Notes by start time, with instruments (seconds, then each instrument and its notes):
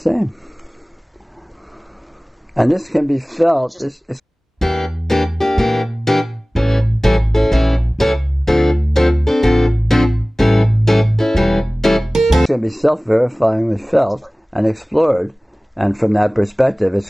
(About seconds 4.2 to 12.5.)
4.61 upright bass E2, steel-string acoustic guitar E3 A#3 D4 G4
5.10 steel-string acoustic guitar E3 A#3 D4 G4
5.40 steel-string acoustic guitar A#3 D4 G4
5.58 upright bass A#2, steel-string acoustic guitar E3 A#3 D4 G4
6.07 steel-string acoustic guitar E3 A#3 D4 G4
6.55 upright bass A1, steel-string acoustic guitar E3 G3 C#4 E4 A4
7.03 upright bass A1, steel-string acoustic guitar E3 G3 C#4 E4 A4
7.34 steel-string acoustic guitar C#4 E4 A4
7.51 upright bass A#1, steel-string acoustic guitar E3 G3 C#4 E4 A4
7.98 upright bass C#2, steel-string acoustic guitar E3 G3 C#4 E4 A4
8.47 upright bass D2, steel-string acoustic guitar D3 F3 C4 D4 A4
8.96 steel-string acoustic guitar D3 F3 C4 D4 A4
9.27 steel-string acoustic guitar C4 D4 A4
9.43 upright bass A1, steel-string acoustic guitar D3 F3 C4 D4 A4
9.91 steel-string acoustic guitar D3 F3 C4 D4 A4
10.39 upright bass A1, steel-string acoustic guitar E3 G3 C#4 E4 A4
10.87 steel-string acoustic guitar E3 G3 C#4 E4 A4
11.19 steel-string acoustic guitar C#4 E4 A4
11.35 upright bass E1, steel-string acoustic guitar E3 G3 C#4 E4 A4
11.84 steel-string acoustic guitar E3 G3 C#4 E4 A4
12.15 steel-string acoustic guitar A#4
12.30 upright bass D2, steel-string acoustic guitar D3 F3 C4 D4 A4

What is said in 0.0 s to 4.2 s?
same. And this can be felt, this, this